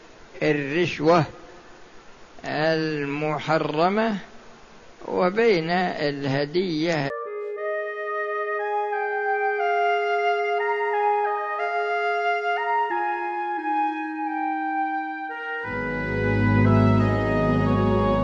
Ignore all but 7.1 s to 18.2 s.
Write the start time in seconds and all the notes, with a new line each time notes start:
Already playing: A#4 D5
7.25 G#4
7.58 G#4 D#5
8.59 G#5
8.93 G5
9.59 F5
10.59 A#5
10.92 G#5
11.25 D#5
11.59 G#4 F5
12.57 A#5
12.90 F4 G#5
13.58 D#4 G#5
14.27 G5
15.29 A#4
15.64 G#1 G#2 F#3 B3 D#4 G#4 B4
16.65 E5
16.99 D#5
17.66 C#5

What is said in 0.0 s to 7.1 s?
الرشوة المحرمة وبين الهدية